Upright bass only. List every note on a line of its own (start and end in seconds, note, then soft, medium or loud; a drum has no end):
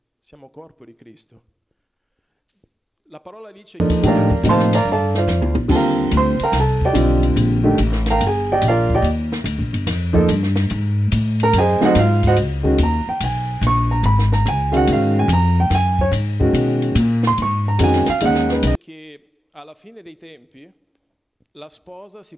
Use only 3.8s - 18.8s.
3.89 muted upright bass stroke soft
4.03 4.16 A#2 medium
4.16 4.29 A2 medium
4.30 4.43 F2 medium
4.43 4.84 A2 medium
4.85 5.26 G2 medium
5.28 5.41 F2 medium
5.41 5.55 D2 medium
5.55 5.68 A#1 medium
5.69 6.10 D#2 medium
6.12 6.38 D2 loud
6.40 muted upright bass stroke soft
6.52 6.93 C2 medium
6.94 7.35 B1 medium
7.36 7.77 A#1 medium
7.79 8.19 A1 loud
8.21 8.61 G1 medium
8.62 9.02 A#1 medium
9.02 9.43 D#2 medium
9.44 9.60 D2 medium
9.59 9.72 A#1 medium
9.73 9.86 G1 medium
9.87 10.27 F2 medium
10.28 10.69 G2 medium
10.71 11.11 G#2 medium
11.12 11.52 A2 medium
11.53 11.79 F#2 medium
11.81 muted upright bass stroke soft
11.95 12.36 G#2 loud
12.37 12.77 C#2 medium
12.78 13.05 D#2 medium
13.07 muted upright bass stroke soft
13.20 13.61 B1 medium
13.61 14.02 A#1 medium
14.03 14.44 G#1 medium
14.46 14.86 C#2 medium
14.87 15.27 G#2 medium
15.28 15.69 F2 loud
15.70 16.11 F#2 medium
16.11 16.52 G#2 medium
16.53 16.94 B2 medium
16.95 17.36 A#2 loud
17.38 17.78 G#2 medium
17.79 18.05 F2 medium
18.08 muted upright bass stroke soft
18.21 18.61 D#2 medium
18.63 18.75 B1 medium